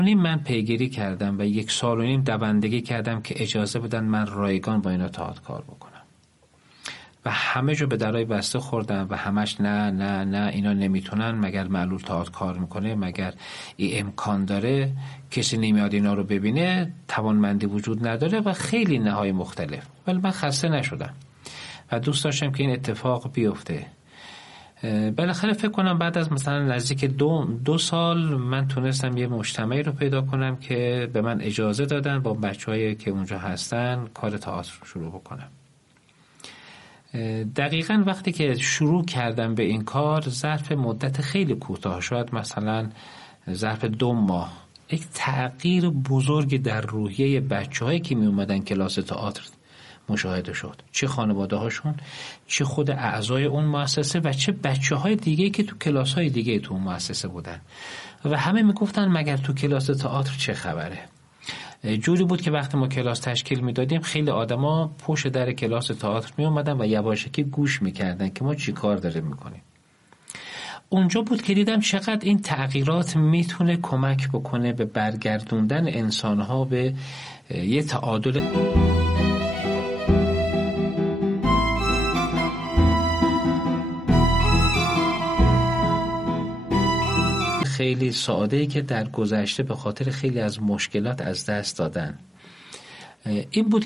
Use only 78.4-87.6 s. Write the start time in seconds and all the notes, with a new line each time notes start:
78.52 E3 G3 B3 G4 B4
78.74 E2 B2 E3 G3 B3 G4 B4
79.17 E3 G3 B3 G4 D#5
79.41 E5
79.53 F#5
79.62 E3 G3 B3 G4 E5
79.76 B4
79.97 D#5
80.07 E2 B2 E3 G3 B3 G4 E5
80.52 E3 G3 B3 G4
80.76 E3 G3 B3 G4
80.97 E3 G3 B3 G4
81.21 E3 G3 B3 G4
81.43 A1 A2 E3 B3 C4 E4 C6
81.79 G4 E6
81.88 E3 B3 C4 E4
82.12 E3 B3 C4 E4 F4 D6
82.32 E3 B3 C4 E4
82.37 C6
82.60 E4 B5
82.76 E2 A2 E3 B3 C4 E4
83.21 E3 B3 C4 E4
83.44 E3 B3 C4 E4
83.65 E3 B3 C4 E4
84.08 E1 E2 B2 E3 G#3 B3 E4 B5
84.42 G#4 E6
84.52 E3 G#3 B3 E4
84.74 E3 G#3 B3 E4 F4 D6
84.95 E3 G#3 B3 E4 C6
85.19 E4 B5
85.37 B1 E2 B2 E3 G#3 B3 E4
85.82 E3 G#3 B3 E4
86.26 E3 G#3 B3 E4
86.71 E1 E2 B2 E3 G3 B3 E4 B5
87.05 G4 E6
87.15 E3 G3 B3 E4
87.41 F4 D6
87.60 E3